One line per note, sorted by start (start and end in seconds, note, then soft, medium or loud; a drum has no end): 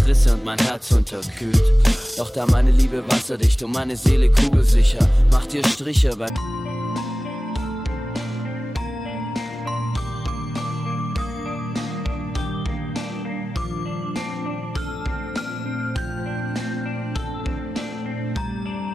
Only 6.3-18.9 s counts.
6.30 13.52 A#2 medium
6.30 8.72 A3 medium
6.30 6.94 C4 medium
6.30 8.72 C4 medium
6.30 6.65 D4 medium
6.30 18.32 D4 medium
6.35 8.76 F3 medium
6.35 6.98 C6 loud
6.35 kick loud
6.35 closed hi-hat medium
6.65 7.25 D4 medium
6.95 7.84 C4 medium
6.95 7.53 A#5 medium
6.95 snare loud
6.95 closed hi-hat medium
6.95 tambourine medium
7.25 8.15 D4 medium
7.55 8.82 A4 medium
7.55 8.53 F6 medium
7.55 kick medium
7.55 closed hi-hat medium
7.85 8.44 C4 medium
7.85 kick medium
8.15 9.05 D4 medium
8.15 snare loud
8.15 closed hi-hat medium
8.15 tambourine medium
8.45 8.75 C4 medium
8.75 13.52 D#3 medium
8.75 13.52 G3 medium
8.75 9.35 A#3 medium
8.75 9.69 A#5 medium
8.75 kick loud
8.75 closed hi-hat medium
9.05 9.65 D4 medium
9.35 10.25 A#3 medium
9.35 snare loud
9.35 closed hi-hat medium
9.35 tambourine medium
9.65 10.55 D4 medium
9.65 9.95 C6 medium
9.95 12.34 G4 medium
9.95 10.27 D6 loud
9.95 kick medium
9.95 closed hi-hat medium
10.25 10.85 A#3 medium
10.25 10.56 D6 loud
10.25 kick medium
10.55 11.45 D4 medium
10.55 11.19 D6 loud
10.55 snare loud
10.55 closed hi-hat medium
10.55 tambourine medium
10.86 11.15 A#3 medium
11.15 11.75 A#3 medium
11.15 12.03 D#6 loud
11.15 kick loud
11.15 closed hi-hat medium
11.45 12.05 D4 medium
11.75 12.65 A#3 medium
11.75 snare medium
11.75 closed hi-hat medium
11.75 tambourine medium
12.05 12.95 D4 medium
12.05 kick medium
12.35 13.62 G4 medium
12.35 kick medium
12.35 closed hi-hat medium
12.65 13.25 A#3 medium
12.65 kick loud
12.95 13.85 D4 medium
12.95 snare loud
12.95 closed hi-hat medium
12.95 tambourine medium
13.25 14.15 A#3 medium
13.55 18.32 A#2 medium
13.55 15.95 F3 medium
13.55 18.32 A3 medium
13.55 18.32 C4 medium
13.55 14.80 D6 medium
13.55 kick loud
13.55 closed hi-hat medium
13.86 14.45 D4 medium
14.16 15.04 C4 medium
14.16 15.13 A5 medium
14.16 snare loud
14.16 closed hi-hat medium
14.16 tambourine medium
14.46 15.35 D4 medium
14.75 17.14 A4 medium
14.75 15.36 F6 medium
14.75 kick medium
14.75 closed hi-hat medium
15.05 15.65 C4 medium
15.05 kick medium
15.36 16.25 D4 medium
15.36 15.98 F6 loud
15.36 snare loud
15.36 closed hi-hat medium
15.36 tambourine medium
15.66 16.54 C4 medium
15.95 18.35 F3 medium
15.95 16.92 G5 medium
15.95 16.93 C6 medium
15.95 16.83 G6 loud
15.95 kick loud
15.95 closed hi-hat medium
16.26 16.85 D4 medium
16.56 17.44 C4 medium
16.56 snare medium
16.56 closed hi-hat medium
16.56 tambourine medium
16.86 17.75 D4 medium
17.15 18.42 A4 medium
17.15 kick medium
17.15 closed hi-hat medium
17.45 18.05 C4 medium
17.45 kick loud
17.76 18.65 D4 medium
17.76 snare loud
17.76 closed hi-hat medium
17.76 tambourine medium
18.06 18.42 C4 medium
18.35 18.94 A#2 medium
18.35 18.94 D#3 medium
18.35 18.94 G3 medium
18.35 18.94 D4 medium
18.35 18.94 A#5 medium
18.35 kick loud
18.35 closed hi-hat medium
18.66 18.94 D4 medium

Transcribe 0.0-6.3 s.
Risse und mein Herz unterkühlt. Doch da meine Liebe wasserdicht und meine Seele kugelsicher, macht ihr Striche bei